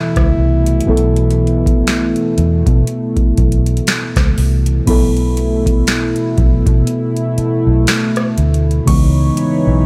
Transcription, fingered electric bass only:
0.17 0.34 C#2 medium
0.38 0.79 C2 medium
0.88 2.13 B1 loud
2.38 2.62 E2 medium
2.67 2.84 B2 medium
3.17 muted fingered electric bass stroke soft
3.38 3.79 B1 medium
4.17 4.34 C#2 medium
4.38 4.79 C2 medium
4.88 6.13 B1 loud
6.38 6.62 B1 medium
6.67 6.84 B2 loud
7.38 muted fingered electric bass stroke soft
7.67 7.84 B1 medium
8.38 8.79 D2 medium
8.88 9.29 C#2 loud
9.67 9.86 B1 medium

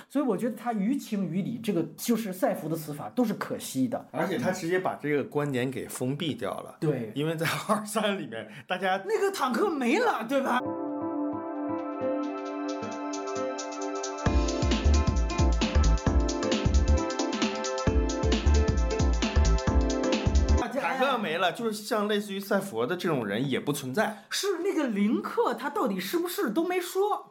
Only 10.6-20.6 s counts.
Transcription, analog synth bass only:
14.26 14.36 D2 loud
14.85 15.01 D2 medium
15.07 15.14 D2 medium
15.75 15.82 D2 medium
15.84 15.94 A1 loud
16.06 16.17 D2 loud
16.65 16.81 D2 medium
16.88 16.94 D2 medium
17.87 17.97 D2 loud
18.46 18.61 D2 medium
18.68 18.75 D2 medium
19.36 19.43 D2 medium
19.45 19.55 A1 loud
19.67 19.77 D2 loud
20.26 20.42 D2 medium
20.49 20.55 D2 medium

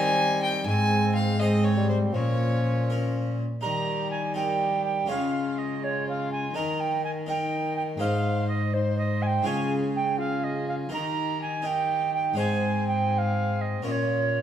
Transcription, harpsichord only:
0.00 0.64 D#3 medium
0.00 0.48 D#4 medium
0.00 0.48 C5 medium
0.67 2.11 G#2 medium
1.41 1.94 G#3 medium
1.41 1.94 D#4 medium
1.41 1.94 C5 medium
2.14 3.39 A#2 medium
2.90 3.43 C#4 medium
2.90 3.43 A#4 medium
3.61 5.06 D#3 medium
3.61 4.33 D#4 soft
3.61 4.34 A#4 medium
4.34 5.06 D#4 soft
4.34 5.07 A#4 soft
5.06 6.52 C#3 medium
5.06 6.50 G#3 soft
5.06 6.50 F4 soft
5.06 6.51 C#5 soft
6.54 7.98 D#3 medium
6.54 7.25 D#4 medium
6.54 7.26 A#4 medium
7.26 7.98 D#4 soft
7.26 7.99 A#4 soft
7.97 9.43 G#2 medium
7.97 9.41 G#3 medium
7.97 9.42 D#4 medium
7.97 9.42 C5 medium
9.42 10.86 G#3 medium
9.42 10.87 F4 medium
9.42 10.87 C#5 medium
9.47 10.88 C#3 medium
10.89 12.33 D#3 medium
10.89 11.61 D#4 medium
10.89 11.62 A#4 medium
11.62 12.34 D#4 soft
11.62 12.35 A#4 soft
12.34 13.79 G#3 medium
12.34 13.80 D#4 soft
12.34 13.80 C5 medium
12.38 13.81 G#2 medium
13.82 14.42 A#2 soft
13.82 14.42 C#4 soft
13.82 14.42 A#4 soft

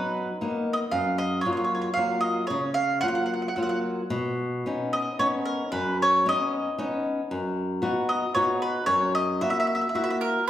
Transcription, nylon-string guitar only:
0.00 0.29 F#3 soft
0.00 0.29 B3 soft
0.00 0.29 D#4 medium
0.41 0.82 A#3 soft
0.41 0.83 B3 soft
0.41 0.83 D#4 medium
0.92 1.42 F#2 medium
1.45 1.87 F#3 soft
1.45 1.87 A#3 soft
1.45 1.87 F4 soft
1.97 2.40 F#3 soft
1.97 2.40 A#3 soft
1.97 2.40 F4 medium
2.50 3.02 C#3 medium
3.02 3.46 F#3 soft
3.02 3.47 A#3 soft
3.02 3.47 F4 soft
3.57 4.00 F#3 soft
3.57 4.01 A#3 soft
3.57 4.01 F4 soft
4.10 4.63 B2 medium
4.66 5.08 B3 soft
4.66 5.09 C#4 soft
4.66 5.09 D#4 medium
5.19 5.61 B3 medium
5.19 5.62 C#4 soft
5.19 5.62 D#4 medium
5.72 6.24 F#2 medium
6.26 6.68 B3 soft
6.26 6.68 C#4 soft
6.26 6.68 D#4 soft
6.78 7.20 B3 medium
6.78 7.20 C#4 soft
6.78 7.21 D#4 medium
7.31 7.82 F#2 medium
7.82 8.24 B3 medium
7.82 8.24 D#4 soft
7.82 8.25 F#4 medium
8.36 8.78 B3 soft
8.36 8.78 D#4 soft
8.36 8.78 F#4 medium
8.87 9.39 F#2 medium
9.41 9.84 A#3 soft
9.41 9.84 E4 soft
9.41 9.84 F#4 medium
9.95 10.37 A#3 soft
9.95 10.38 E4 soft
9.95 10.38 F#4 medium

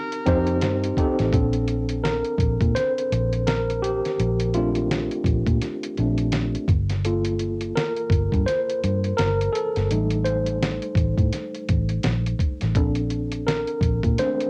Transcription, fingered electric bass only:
0.28 0.63 F2 medium
0.63 0.91 G2 medium
1.20 1.31 A1 medium
1.34 2.22 A#1 loud
2.39 2.56 A#1 medium
2.62 2.73 A#2 medium
3.12 4.00 A#1 medium
4.20 5.07 A#1 loud
5.25 5.42 A#1 medium
5.47 5.59 A#2 medium
5.99 6.55 A#1 medium
6.69 7.72 G1 loud
8.11 8.28 G1 medium
8.33 8.44 G2 loud
8.84 9.12 G2 medium
9.20 9.48 G1 medium
9.77 9.88 G1 medium
9.91 10.79 A1 loud
10.96 11.13 A1 medium
11.19 11.30 A2 medium
11.70 11.98 A1 medium
12.05 12.33 A#1 medium
12.62 12.76 A1 medium
12.76 13.64 A#1 loud
13.82 13.99 A#1 medium
14.04 14.16 A#2 medium

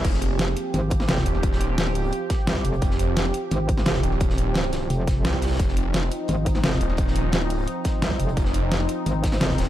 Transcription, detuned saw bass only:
0.05 0.55 F1 loud
1.26 1.86 D#1 loud
1.86 2.11 D1 loud
2.82 3.33 F1 medium
4.03 4.89 D#1 loud
5.25 5.58 C2 loud
5.59 6.10 F1 medium
6.81 7.41 D#1 loud
7.41 7.66 D1 loud
8.37 8.88 F1 loud
9.58 9.69 D#1 medium

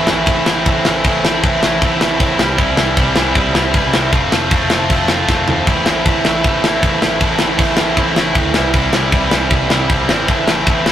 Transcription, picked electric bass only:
0.10 0.26 A1 loud
0.27 0.44 A1 loud
0.49 0.65 A1 medium
0.66 0.83 A1 medium
0.88 1.04 A1 medium
1.05 1.21 A1 medium
1.26 1.42 A1 medium
1.44 1.61 A1 medium
1.64 1.80 A1 loud
1.82 2.16 A1 loud
2.20 2.37 A1 medium
2.40 2.56 C2 medium
2.58 2.75 C2 medium
2.77 2.94 C2 loud
2.97 3.14 C2 medium
3.16 3.33 C2 loud
3.35 3.52 C2 loud
3.53 3.71 C2 medium
3.74 3.91 C2 medium
3.93 4.14 C2 medium
4.13 4.29 F1 loud
4.32 4.48 F1 medium
4.51 4.68 F1 medium
4.71 4.87 F1 loud
4.90 5.23 F1 loud
5.28 5.62 F1 medium
5.67 5.84 A1 medium
5.87 6.03 A1 medium
6.06 6.22 A1 loud
6.24 6.41 A1 medium
6.45 6.61 A1 medium
6.64 6.80 A1 medium
6.83 6.99 A1 loud
7.04 7.19 A1 loud
7.20 7.37 A1 medium
7.42 7.58 A1 medium
7.58 7.75 A1 loud
7.80 7.96 A1 medium
7.97 8.31 A1 loud
8.35 8.52 D2 medium
8.57 8.73 C2 loud
8.74 8.91 C2 medium
8.94 9.11 C2 medium
9.12 9.29 C2 loud
9.32 9.49 C2 loud
9.51 9.68 C2 medium
9.71 9.88 C2 medium
9.89 10.06 C2 medium
10.11 10.27 G#1 loud
10.28 10.45 A1 medium
10.48 10.65 A1 loud
10.66 10.84 A1 loud
10.86 10.91 A1 medium

